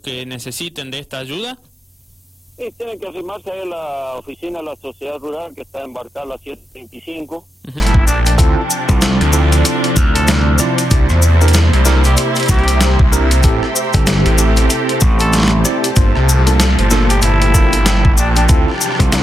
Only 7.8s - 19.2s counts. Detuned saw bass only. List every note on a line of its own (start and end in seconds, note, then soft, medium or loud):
7.80 8.05 G1 loud
8.07 8.37 A#1 loud
8.39 8.54 D2 loud
9.21 9.63 D2 loud
10.91 11.07 C2 medium
11.10 11.70 E2 loud
11.73 12.15 C2 loud
12.49 12.96 C2 loud
12.99 13.42 C2 loud
13.44 13.60 A1 medium
14.26 14.68 A1 loud
15.97 16.12 G1 loud
16.16 16.76 C2 loud
16.79 17.21 G1 loud
17.23 18.15 G1 loud
18.18 18.47 A#1 loud
18.49 18.65 D2 medium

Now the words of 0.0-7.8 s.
que necesiten de esta ayuda? Sí, tienen que arrimarse a la oficina de la sociedad rural que está en Barcala 725.